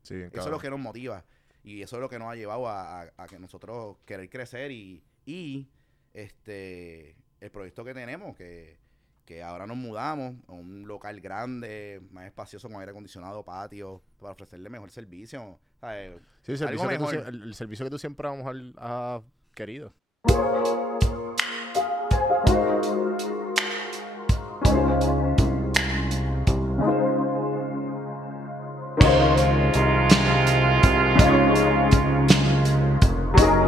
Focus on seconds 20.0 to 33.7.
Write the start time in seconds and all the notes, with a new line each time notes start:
20.24 A#3 F4
20.28 G#4 C5, kick, closed hi-hat
20.34 C#5
20.65 closed hi-hat
21.01 kick, closed hi-hat
21.38 finger snap, closed hi-hat
21.75 G#4 F5, closed hi-hat
22.11 C5 G#5, kick, closed hi-hat
22.30 G#4 F5
22.43 G#3 D#4, kick, closed hi-hat
22.47 F4 F#4 A#4
22.53 C5
22.83 closed hi-hat
23.19 closed hi-hat
23.56 finger snap, closed hi-hat
23.93 closed hi-hat
24.29 kick, closed hi-hat
24.61 G#3 C#4, kick, closed hi-hat
24.66 C#2 D#4 E4
24.72 F4 C5
25.01 closed hi-hat
25.38 C2, kick, closed hi-hat
25.74 finger snap, closed hi-hat
26.11 closed hi-hat
26.47 C2, kick, closed hi-hat
26.78 C#3 G#3
26.83 D#4 F4
26.88 C5
28.97 C3 D#3 F3 G#3 F4 C#5, kick
29.01 C#2 D#4 F4, crash
29.07 C5
29.37 closed hi-hat
29.74 C2, closed hi-hat
30.10 snare, closed hi-hat
30.47 closed hi-hat
30.83 C2, kick, closed hi-hat
31.15 C#3 G#3, kick, closed hi-hat
31.20 C#2 D#4 F4
31.25 C#5
31.55 closed hi-hat
31.91 kick, closed hi-hat
32.28 snare, closed hi-hat
32.65 closed hi-hat
33.02 F1, kick, closed hi-hat
33.34 F#3 C#4, kick
33.38 F#1 D#4 G#4, closed hi-hat
33.43 A#4